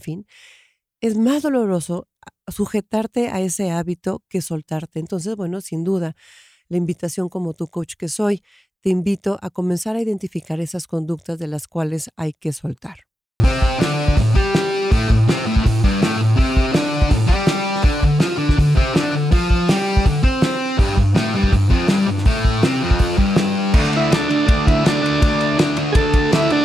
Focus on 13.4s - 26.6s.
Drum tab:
CC |----------------|----------------|----------------|----------------|
RD |----------------|----------------|----------------|----------------|
HH |o---o---o---o---|o---o---o---o---|o---o---o---o---|o---o---o---o---|
SD |----o-------o---|----o-------o---|----o-------o--o|----o--o----o---|
BD |o-o----oo-o-----|o-o----oo-o-----|o-o----oo-o-----|o-o----oo-o-----|

CC |----------------|----------------|----------------|x---------------|
RD |----------------|----------------|----------------|--x-x-x-x-x-x-x-|
HH |o---o---o---o---|o---o---o---o---|o---o---o---o---|----------------|
SD |----o-------o---|----o-------o--o|----o-------o---|-o--o-------o---|
BD |o-o----oo-o-----|o-o----oo-o-----|o-o----oo-o-----|o-------o-o-----|

CC |----------------|
RD |x-x-x-x-x-x-x-x-|
HH |----------------|
SD |----o-------o---|
BD |o-------o-o-----|